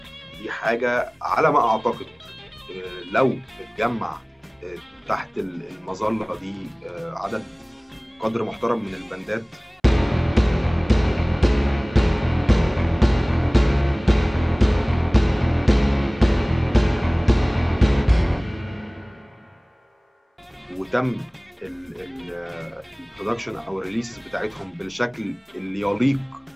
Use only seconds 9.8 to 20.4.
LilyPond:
<<
  \new Staff \with { instrumentName = "Picked electric bass" } { \clef bass \time 4/4 \key cis \minor \tempo 4 = 113 e,,8 e,,8 e,,8 e,,8 e,,8 e,,8 cis,4 | e,,8 e,,8 e,,8 e,,8 e,,8 e,,8 cis,4 | e,,8 e,,8 e,,8 e,,8 e,,8 e,,8 cis,4 | e,,8 e,,8 e,,8 e,,8 e,,8 e,,8 cis,8 e,,8 |
r1 | }
  \new DrumStaff \with { instrumentName = "Drums" } \drummode { \time 4/4 <cymc bd sn>4 <cymc bd sn>4 <cymc bd sn>4 <cymc bd sn>4 | <cymc bd sn>4 <cymc bd sn>4 <cymc bd sn>4 <cymc bd sn>4 | <cymc bd sn>4 <cymc bd sn>4 <cymc bd sn>4 <cymc bd sn>4 | <cymc bd sn>4 <cymc bd sn>4 <cymc bd sn>4 <cymc bd sn>8 <cymc bd>8 |
r4 r4 r4 r4 | }
>>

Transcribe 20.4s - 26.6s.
وتم ال production أو ال releases بتاعتهم بالشكل اللي يليق